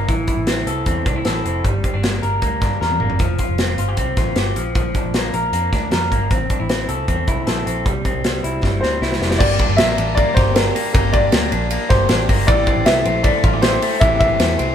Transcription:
Already playing: clean electric guitar A#3 D4 A#4
0.08 picked electric bass A1, clean electric guitar E3, kick, closed hi-hat
0.27 clean electric guitar E4, kick, closed hi-hat
0.37 picked electric bass A1
0.47 clean electric guitar C4, snare, closed hi-hat
0.67 picked electric bass C2, clean electric guitar A4, closed hi-hat
0.86 picked electric bass E2, clean electric guitar C4, kick, closed hi-hat
1.06 picked electric bass C2, clean electric guitar D4, kick, closed hi-hat
1.16 clean electric guitar E4
1.25 picked electric bass A1, clean electric guitar A4, snare, closed hi-hat
1.45 picked electric bass F1, clean electric guitar C4, closed hi-hat
1.64 picked electric bass G1, clean electric guitar G3, kick, closed hi-hat
1.84 clean electric guitar C4, kick, closed hi-hat
1.94 picked electric bass G1, clean electric guitar D4
2.03 clean electric guitar A#3, snare, closed hi-hat
2.22 picked electric bass G1, clean electric guitar A#4, closed hi-hat
2.42 picked electric bass D2, clean electric guitar A#3, kick, closed hi-hat
2.61 picked electric bass G2, clean electric guitar D4, kick, snare, closed hi-hat
2.81 picked electric bass E2, clean electric guitar A#4, snare
2.91 high tom
3.00 picked electric bass G1, clean electric guitar A#3, mid tom
3.10 floor tom
3.19 picked electric bass F1, clean electric guitar F3, kick, closed hi-hat
3.39 clean electric guitar F4, kick, closed hi-hat
3.49 picked electric bass F1
3.58 clean electric guitar C4, snare, closed hi-hat
3.78 picked electric bass G1, clean electric guitar F4, closed hi-hat
3.89 clean electric guitar G4
3.97 picked electric bass C2, clean electric guitar C4, kick, closed hi-hat
4.17 picked electric bass A1, clean electric guitar F4, kick, snare, closed hi-hat
4.36 picked electric bass G1, clean electric guitar G4, snare, closed hi-hat
4.56 picked electric bass A#1, clean electric guitar F3, closed hi-hat
4.75 picked electric bass A#1, clean electric guitar F3, kick, closed hi-hat
4.95 clean electric guitar D4, kick, closed hi-hat
5.05 picked electric bass A#1
5.14 clean electric guitar A#3, snare, closed hi-hat
5.33 picked electric bass A#1, clean electric guitar A#4, closed hi-hat
5.52 picked electric bass F2, clean electric guitar A#3, closed hi-hat
5.73 picked electric bass D2, clean electric guitar D4, kick, snare, closed hi-hat
5.91 picked electric bass F2, clean electric guitar A#4, snare, closed hi-hat
6.11 picked electric bass G1, clean electric guitar A#3, kick, closed hi-hat
6.31 picked electric bass A1, clean electric guitar C4, kick, closed hi-hat
6.50 clean electric guitar D4, kick, closed hi-hat
6.60 picked electric bass A1, clean electric guitar E4
6.69 clean electric guitar C4, snare, closed hi-hat
6.89 picked electric bass C2, clean electric guitar A4, closed hi-hat
7.08 picked electric bass E2, clean electric guitar C4, kick, closed hi-hat
7.27 picked electric bass C2, clean electric guitar E4, kick, closed hi-hat
7.47 picked electric bass A#1, clean electric guitar A4, snare, closed hi-hat
7.66 picked electric bass A#1, clean electric guitar C4, closed hi-hat
7.86 picked electric bass C2, clean electric guitar G3, kick, closed hi-hat
8.05 clean electric guitar C4, kick, closed hi-hat
8.15 picked electric bass C2
8.24 clean electric guitar G3, snare, closed hi-hat
8.44 picked electric bass C2, clean electric guitar E4, closed hi-hat
8.63 picked electric bass G1, clean electric guitar G3, kick, snare
8.80 picked electric bass D2, clean electric guitar C4, upright piano C5, snare
9.01 picked electric bass C2, clean electric guitar E4, snare
9.12 snare
9.20 picked electric bass F1, clean electric guitar G3, snare
9.31 snare
9.39 picked electric bass G1, clean electric guitar A#3 G4, upright piano D5, kick, crash
9.59 clean electric guitar D4, kick, ride
9.69 picked electric bass G1
9.77 picked electric bass A#1, clean electric guitar A#3, upright piano E5, snare, ride
9.98 picked electric bass A1, clean electric guitar D4, ride
10.15 clean electric guitar A#3, upright piano D5, kick, ride
10.34 picked electric bass G1, clean electric guitar G4, upright piano C5, kick, snare, ride
10.54 clean electric guitar D4, upright piano A#4, snare, ride
10.75 clean electric guitar A#3, open hi-hat, ride
10.93 picked electric bass G1, clean electric guitar A#3 G4, upright piano A#4, kick, hi-hat pedal, ride
11.13 clean electric guitar D4, upright piano D5, kick, ride
11.32 picked electric bass D2, clean electric guitar A#3, snare, ride
11.52 picked electric bass A#1, clean electric guitar D4, ride
11.71 clean electric guitar A#3, ride
11.89 picked electric bass G1, clean electric guitar G4, upright piano C5, kick, snare, ride
12.09 picked electric bass A1, clean electric guitar D4, snare, ride
12.29 picked electric bass G1, clean electric guitar A#3, kick, open hi-hat, ride
12.47 picked electric bass A1, clean electric guitar E3 G4, upright piano D5, kick, hi-hat pedal, ride
12.67 clean electric guitar C4, kick, ride
12.77 picked electric bass A1
12.86 picked electric bass C2, clean electric guitar A3, upright piano E5, snare, ride
13.05 picked electric bass A#1, clean electric guitar C4, ride
13.23 clean electric guitar A3, upright piano D5, kick, ride
13.44 picked electric bass A1, clean electric guitar F4, kick, ride
13.53 clean electric guitar G4
13.62 clean electric guitar C4, upright piano C5, snare, ride
13.82 clean electric guitar A3, open hi-hat, ride
14.00 picked electric bass A1, clean electric guitar E3 G4, upright piano E5, kick, hi-hat pedal, ride
14.19 clean electric guitar C4, upright piano E5, kick, ride
14.40 picked electric bass E2, clean electric guitar A3, snare, ride
14.59 picked electric bass C2, clean electric guitar C4, ride

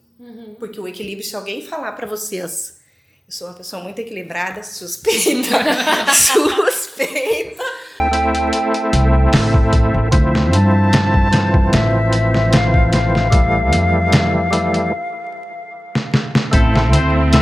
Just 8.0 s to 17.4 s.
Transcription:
Already playing: upright bass D2, synth texture A4, flute G5
8.11 tonewheel organ A3 C4 E4, closed hi-hat
8.35 closed hi-hat
8.53 closed hi-hat
8.74 closed hi-hat
8.93 upright bass C2, closed hi-hat
9.33 upright bass A1, snare, open hi-hat
9.54 kick
9.73 kick, closed hi-hat
9.94 upright bass A1
10.12 upright bass D2, tonewheel organ F3 C4 E4, kick, closed hi-hat
10.35 snare
10.53 upright bass G2, flute A5, closed hi-hat
10.93 snare, closed hi-hat
11.14 kick
11.31 tonewheel organ E3 F3 C4, snare, closed hi-hat
11.54 kick
11.73 upright bass A1, flute E5, snare, closed hi-hat
12.13 closed hi-hat
12.34 snare
12.53 flute F5, snare, closed hi-hat
12.74 kick
12.93 flute F5, snare, closed hi-hat
13.15 snare
13.30 tonewheel organ E3 G3 A3, kick, closed hi-hat
13.72 upright bass F2, closed hi-hat
14.12 snare, closed hi-hat
14.51 tonewheel organ E3 G3 A3, closed hi-hat
14.74 closed hi-hat
15.95 snare
16.14 snare
16.35 snare
16.51 upright bass A1, tonewheel organ A3 C4 E4, string section C4, clean electric guitar A4, kick, closed hi-hat
16.76 snare
16.93 upright bass D2, clean electric guitar C5, closed hi-hat
17.33 clean electric guitar E5, snare, closed hi-hat

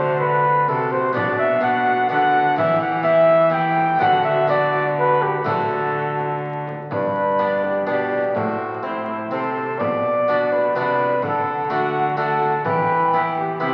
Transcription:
Already playing: harpsichord D3 A3 D4, cello D3, recorder F#4, cornet C5
0.20 cornet B4
0.45 frame drum
0.68 cello C3, harpsichord C3, recorder F#4, cornet A4
0.92 cornet C5, frame drum
1.13 harpsichord B2 B3 D4, cello B2, recorder F#4, cornet D5, frame drum
1.39 cornet E5
1.61 harpsichord B3 D4, recorder F#4, cornet F#5
1.88 frame drum
2.09 cello D3, harpsichord D3 B3 D4, recorder F#4, cornet F#5
2.34 frame drum
2.56 cello E3, harpsichord E3 B3 E4, recorder G4, cornet E5, frame drum
2.81 cornet F#5
3.03 harpsichord B3 E4, recorder G4, cornet E5
3.29 frame drum
3.50 harpsichord B3 E4, cornet G5
3.54 recorder G4
3.78 frame drum
3.99 cello D3, harpsichord D3 B3 F#4, recorder F#4, cornet F#5, frame drum
4.25 cornet E5
4.48 harpsichord B3 F#4, recorder F#4, cornet D5
4.74 frame drum
4.98 recorder F#4, cornet B4
5.22 cornet G4, frame drum
5.45 cello D3, harpsichord D3 A3 F#4, recorder F#4, cornet A4, frame drum
6.19 frame drum
6.67 frame drum
6.91 cello G2, harpsichord G2, cornet B4, recorder D5, frame drum
7.39 harpsichord B3 D4
7.64 cornet G4, frame drum
7.87 harpsichord B2 B3 D4, cello B2, cornet G4, recorder D5
8.12 frame drum
8.35 cello A2, harpsichord A2, cornet F#4, recorder C5, frame drum
8.83 harpsichord C4, cornet E4, recorder C5
9.08 frame drum
9.30 cello C3, harpsichord C3 C4, cornet A4, recorder C5
9.56 frame drum
9.79 harpsichord B2, cello B2, cornet D5, recorder D5, frame drum
10.28 harpsichord B3 D4 F#4
10.52 cornet B4, frame drum
10.75 cello C3, harpsichord C3 B3 D4 F#4, cornet B4, recorder D5
11.00 frame drum
11.22 cello D3, harpsichord D3, cornet A4, recorder F#5, frame drum
11.70 harpsichord A3 D4 F#4, cornet F#4, recorder F#5
11.95 frame drum
12.17 harpsichord A3 D4 F#4, cornet A4, recorder F#5
12.42 frame drum
12.65 harpsichord E3, cello E3, cornet B4, recorder G5, frame drum
13.14 harpsichord B3 E4
13.37 cornet G4, frame drum
13.60 harpsichord C3 B3 E4, cello C3, cornet G4, recorder G5

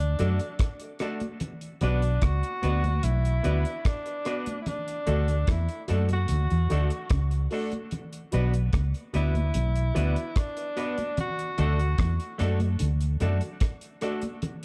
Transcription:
Already playing: fingered electric bass D2, tenor saxophone D4
0.00 closed hi-hat
0.19 fingered electric bass F#2, clean electric guitar F#3 A3 D4 F#4 A4, upright piano F#4 A4 D5, closed hi-hat, low conga
0.39 closed hi-hat
0.59 kick, cross-stick, closed hi-hat
0.80 upright piano A4 D5, closed hi-hat
0.99 clean electric guitar A3 D4 F#4 A4, upright piano F#4 A4 D5, cross-stick, closed hi-hat
1.20 closed hi-hat, high conga
1.40 closed hi-hat, low conga
1.61 closed hi-hat
1.81 fingered electric bass B1, clean electric guitar B2 B3 D4 F#4 B4, tenor saxophone D4, upright piano F#4 B4 D5, closed hi-hat, low conga
2.02 closed hi-hat
2.22 fingered electric bass C#2, clean electric guitar C#3, tenor saxophone F#4, kick, cross-stick, closed hi-hat, high conga
2.43 closed hi-hat
2.62 fingered electric bass D2, clean electric guitar D3 B3 D4 F#4 B4, upright piano F#4 B4 D5, closed hi-hat, high conga
2.84 upright piano B4 D5, closed hi-hat, high conga
3.03 fingered electric bass B1, clean electric guitar B2, tenor saxophone E4, closed hi-hat, high conga, low conga
3.25 closed hi-hat
3.43 fingered electric bass D2, clean electric guitar D3 B3 D4 F#4 B4, upright piano F#4 B4 D5, closed hi-hat, low conga
3.65 closed hi-hat
3.85 tenor saxophone D4, kick, cross-stick, closed hi-hat
4.06 upright piano B4 D5, closed hi-hat
4.25 clean electric guitar B3 D4 F#4 B4, upright piano F#4 B4 D5, cross-stick, closed hi-hat
4.46 closed hi-hat, high conga
4.61 tenor saxophone E4
4.66 tenor saxophone D4, closed hi-hat, low conga
4.88 closed hi-hat
5.06 fingered electric bass D2, clean electric guitar D3 A3 D4 F#4 A4, upright piano F#4 A4 D5, closed hi-hat, low conga
5.28 closed hi-hat
5.47 fingered electric bass E2, clean electric guitar E3, tenor saxophone E4, kick, cross-stick, closed hi-hat, high conga
5.69 closed hi-hat
5.87 fingered electric bass F#2, clean electric guitar F#3 A3 D4 F#4 A4, upright piano F#4 A4 D5, closed hi-hat, high conga
6.09 upright piano A4 D5, closed hi-hat, high conga
6.13 tenor saxophone F#4
6.28 fingered electric bass D2, clean electric guitar D3, closed hi-hat, high conga, low conga
6.50 fingered electric bass E2, clean electric guitar E3, closed hi-hat
6.69 fingered electric bass D2, clean electric guitar D3 A3 D4 F#4 A4, upright piano F#4 A4 D5, closed hi-hat, low conga
6.90 closed hi-hat
7.10 fingered electric bass C#2, clean electric guitar C#3, kick, cross-stick, closed hi-hat
7.31 closed hi-hat
7.50 clean electric guitar A3 D4 F#4 A4, upright piano F#4 A4 D5, open hi-hat
7.71 closed hi-hat, high conga
7.91 closed hi-hat, low conga
8.13 closed hi-hat
8.32 fingered electric bass B1, clean electric guitar B2 B3 D4 F#4 B4, upright piano F#4 B4 D5, closed hi-hat, low conga
8.54 closed hi-hat
8.73 fingered electric bass C#2, clean electric guitar C#3, kick, cross-stick, closed hi-hat, high conga
8.94 closed hi-hat
9.13 fingered electric bass D2, clean electric guitar D3 B3 D4 F#4 B4, tenor saxophone E4, upright piano F#4 B4 D5, closed hi-hat, high conga
9.34 upright piano B4 D5, closed hi-hat, high conga
9.54 fingered electric bass B1, clean electric guitar B2, closed hi-hat, high conga, low conga
9.76 closed hi-hat
9.94 fingered electric bass D2, clean electric guitar D3 B3 D4 F#4 B4, upright piano F#4 B4 D5, closed hi-hat, low conga
10.16 closed hi-hat
10.36 tenor saxophone D4, kick, cross-stick, closed hi-hat
10.57 upright piano B4 D5, closed hi-hat
10.76 clean electric guitar B3 D4 F#4 B4, upright piano F#4 B4 D5, closed hi-hat
10.98 closed hi-hat, high conga
11.17 tenor saxophone F#4, closed hi-hat, low conga
11.39 closed hi-hat
11.57 fingered electric bass D2, clean electric guitar D3 A3 D4 F#4 A4, upright piano F#4 A4 D5, tenor saxophone F#4, closed hi-hat, low conga
11.79 closed hi-hat
11.98 fingered electric bass E2, clean electric guitar E3, kick, cross-stick, closed hi-hat, high conga
12.20 closed hi-hat
12.38 fingered electric bass F#2, clean electric guitar F#3 A3 D4 F#4 A4, upright piano F#4 A4 D5, cross-stick, closed hi-hat, high conga
12.60 closed hi-hat, high conga
12.79 fingered electric bass D2, clean electric guitar D3, closed hi-hat, high conga, low conga
13.01 closed hi-hat
13.20 fingered electric bass F#2, clean electric guitar F#3 A3 D4 F#4 A4, upright piano F#4 A4 D5, closed hi-hat, low conga
13.41 closed hi-hat
13.60 kick, cross-stick, closed hi-hat
13.81 closed hi-hat
14.01 clean electric guitar A3 D4 F#4 A4, upright piano F#4 A4 D5, cross-stick, closed hi-hat
14.22 closed hi-hat, high conga
14.42 closed hi-hat, low conga

